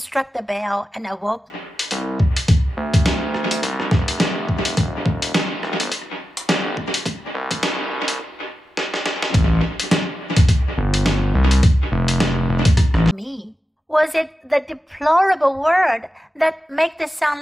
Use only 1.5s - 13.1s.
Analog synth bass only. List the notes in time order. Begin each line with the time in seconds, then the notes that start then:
1.91 C2
2.77 D2
3.63 C2
3.91 F1
4.77 E1
5.63 E1
5.80 G1
6.49 G1
7.35 C2
9.34 A1
10.78 G1
11.35 C2
11.92 F1
12.49 F1
12.94 A1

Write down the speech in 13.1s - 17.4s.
me. Was it the deplorable word that make the sound